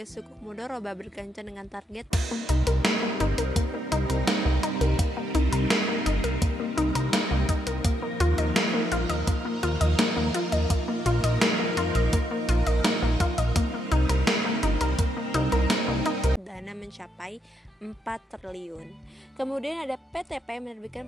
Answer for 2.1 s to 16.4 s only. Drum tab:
CC |x---------------|----------------|----------------|----------------|
HH |x-xxx-xxx-xxx-xx|x-xxx-xxx-xxx-xx|x-xxx-xxx-xxx-xx|x-xxx-xxx-xxx-xx|
SD |----o-------o---|----o-------o---|----o-------o---|----o-------o---|
BD |o-------o-------|o-------o-----o-|o-------o-------|o-------o-----o-|

CC |----------------|
HH |x-xxx-xxx-xxx-xx|
SD |----o-------o---|
BD |o-------o-------|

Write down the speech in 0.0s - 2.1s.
Sukuk Mudoroba berkencan dengan target